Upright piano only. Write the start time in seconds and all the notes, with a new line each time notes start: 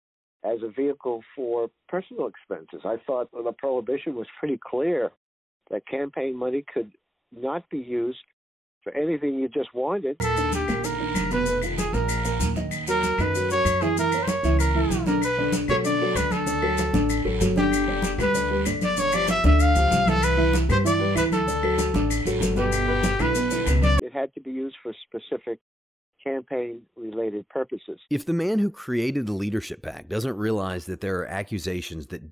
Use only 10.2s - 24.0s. Already playing: A#2 A#3 A#4
10.37 D#3 D4 D#4
10.68 A#2 A#3 A#4
10.84 D3 D4 D#4
11.00 D#3 D4 D#4
11.31 B2 B3 B4
11.47 B2 B3 B4
11.63 D#3 D#4 F4
11.93 A#2 A#3 A#4
12.24 A#2 A#3 A#4
12.56 D#3 D#4 D#5
12.88 F#3 F#4 A#4
13.20 D#3 D#4 D#5
13.35 F#3 F#4 A#4
13.52 F#3 F#4 A#4
13.82 E3 E4 E5
13.98 E3 E4 E5
14.14 A#3 A#4 C#5
14.44 E3 E4 E5
14.75 E3 E4 E5
15.07 D3 D4 D5
15.38 D3 D4 D5
15.70 F#3 F#4 A4
15.85 D3 D4
16.01 F#3 F#4 A4
16.16 D3 D4 D5
16.46 D3 D4 D5
16.62 F#3 F#4 A4
16.93 D3 D4 D5
17.24 F#3 F#4 A4
17.41 F#3 F#4 A4
17.56 D3 D4 D5
17.88 D3 D4 D5
18.19 G3 G4 B4
18.34 D3 D4 D5
18.50 G3 G4 B4
18.65 D3 D4 D5
18.98 D3 D4 D5
19.13 F3 F4 G4
19.44 D3 D4 D5
19.76 F3 F4 G4
19.91 F3 F4 G4
20.06 E3 E4 E5
20.37 E3 E4 E5
20.69 G3 G4 B4
20.84 E3 E4 E5
20.99 G3 G4 B4
21.15 E3 E4 E5
21.47 D3 D4 D5
21.63 F#3 F#4 A4
21.95 D3 D4 D5
22.26 F#3 F#4 A4
22.41 F#3 F#4 A4
22.56 B2 B3 B4
22.88 B2 B3 B4
23.19 D3 D4 E4
23.35 B2 B3 B4
23.51 D3 D4 E4
23.67 B2 B3 B4